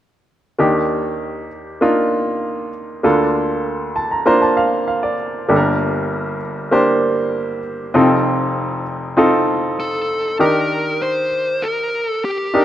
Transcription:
0.59 3.00 D#2 soft
0.59 3.00 D#3 soft
0.59 1.46 A#3 medium
0.59 1.46 D4 soft
0.59 1.47 D#4 soft
0.59 1.47 G4 medium
1.81 2.69 A#3 medium
1.81 2.69 D4 medium
1.81 2.69 D#4 soft
1.81 2.69 F4 medium
3.03 5.45 D2 medium
3.03 5.45 D3 soft
3.03 3.91 A#3 medium
3.03 3.91 D4 soft
3.03 3.92 F4 medium
3.03 3.92 A4 medium
3.96 4.10 A5 medium
4.11 4.25 A#5 soft
4.26 5.14 A#3 medium
4.26 5.14 D4 medium
4.26 5.14 F4 medium
4.26 5.14 C5 medium
4.26 4.41 A#5 medium
4.42 4.56 A5 medium
4.57 4.86 F5 medium
4.88 5.02 F5 soft
5.03 5.46 D5 medium
5.48 7.91 G1 medium
5.48 7.91 G2 soft
5.48 6.36 A#3 medium
5.48 6.36 D4 medium
5.48 6.37 G4 soft
5.48 5.56 A4 medium
5.56 6.40 A#4 medium
6.71 7.59 A#3 medium
6.71 7.59 D4 medium
6.71 7.59 G4 medium
6.71 7.60 C5 medium
7.94 10.36 F1 medium
7.94 10.36 F2 soft
7.94 8.82 C4 medium
7.94 8.82 D#4 medium
7.94 8.82 F4 medium
7.94 8.82 A4 medium
9.17 10.04 C4 medium
9.17 10.04 D#4 medium
9.17 10.05 F4 medium
9.17 10.05 A4 medium
9.80 10.36 A4 medium
10.39 11.28 D#3 soft
10.39 11.27 D4 soft
10.39 11.27 D#4 soft
10.39 11.27 G4 soft
10.39 11.27 A#4 medium
10.39 11.03 A#4 medium
11.02 11.65 C5 medium
11.63 12.08 A#4 medium
12.08 12.24 A4 medium
12.25 12.65 G4 medium
12.54 12.65 D4 medium
12.54 12.65 D#4 medium
12.54 12.65 G4 medium
12.54 12.65 A#4 medium

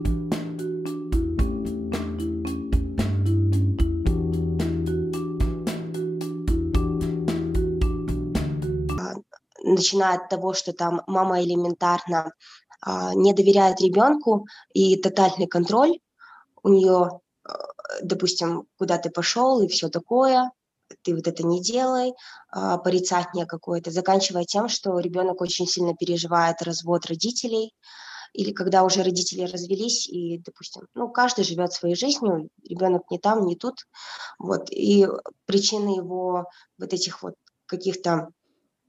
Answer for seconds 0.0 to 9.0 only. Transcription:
0.00 1.34 E3 medium
0.00 1.34 D4 medium
0.00 1.35 F#4 medium
0.00 1.35 G4 medium
0.05 0.98 E3 medium
0.05 0.52 D4 medium
0.05 kick medium
0.05 closed hi-hat medium
0.32 snare loud
0.32 closed hi-hat medium
0.59 0.82 F#4 medium
0.59 closed hi-hat medium
0.86 1.09 D4 medium
0.86 closed hi-hat medium
1.12 1.35 E2 medium
1.12 1.36 E4 medium
1.12 kick medium
1.12 closed hi-hat medium
1.38 1.62 E2 medium
1.38 4.02 A3 medium
1.38 1.86 C#4 medium
1.38 4.03 C#4 medium
1.38 4.04 G4 medium
1.38 kick loud
1.38 closed hi-hat medium
1.65 2.58 E2 medium
1.65 closed hi-hat soft
1.92 2.16 D4 medium
1.92 snare loud
1.92 closed hi-hat medium
2.19 2.42 E4 medium
2.19 closed hi-hat medium
2.45 2.69 C#4 medium
2.45 closed hi-hat medium
2.72 2.96 E2 medium
2.72 3.20 C#4 medium
2.72 kick medium
2.72 closed hi-hat soft
2.98 3.68 G2 loud
2.98 snare loud
2.98 closed hi-hat medium
3.26 3.50 E4 medium
3.26 closed hi-hat soft
3.53 3.76 C#4 medium
3.53 closed hi-hat medium
3.79 4.03 E2 medium
3.79 4.03 E4 medium
3.79 kick medium
3.79 closed hi-hat soft
4.05 5.00 E2 medium
4.05 6.70 E3 medium
4.05 4.54 D4 medium
4.05 6.70 D4 medium
4.05 6.71 F#4 medium
4.05 6.71 G4 medium
4.05 kick loud
4.05 closed hi-hat medium
4.33 closed hi-hat soft
4.59 4.83 E4 medium
4.59 snare medium
4.59 closed hi-hat medium
4.86 5.11 F#4 medium
4.86 closed hi-hat medium
5.13 5.37 D4 medium
5.13 closed hi-hat medium
5.40 6.34 E3 loud
5.40 5.88 D4 medium
5.40 kick medium
5.40 snare soft
5.40 closed hi-hat medium
5.67 snare loud
5.67 closed hi-hat medium
5.94 6.18 F#4 medium
5.94 closed hi-hat medium
6.21 6.45 D4 medium
6.21 closed hi-hat medium
6.48 6.71 E2 medium
6.48 6.72 E4 medium
6.48 kick medium
6.48 closed hi-hat medium
6.73 6.98 E2 medium
6.73 8.98 E3 medium
6.73 8.98 D4 medium
6.73 7.22 D4 medium
6.73 8.98 F#4 medium
6.73 8.98 G4 medium
6.73 kick loud
6.73 closed hi-hat medium
7.00 7.94 E2 medium
7.00 snare soft
7.00 closed hi-hat medium
7.28 7.52 E4 medium
7.28 snare loud
7.28 closed hi-hat medium
7.55 7.79 F#4 medium
7.55 kick medium
7.55 closed hi-hat medium
7.81 8.06 D4 medium
7.81 kick loud
7.81 closed hi-hat medium
8.08 8.31 B1 medium
8.08 8.57 D4 medium
8.08 closed hi-hat medium
8.35 8.98 D2 medium
8.35 snare loud
8.35 closed hi-hat medium
8.62 8.86 F#4 medium
8.62 closed hi-hat medium
8.89 8.98 D4 medium
8.89 closed hi-hat medium

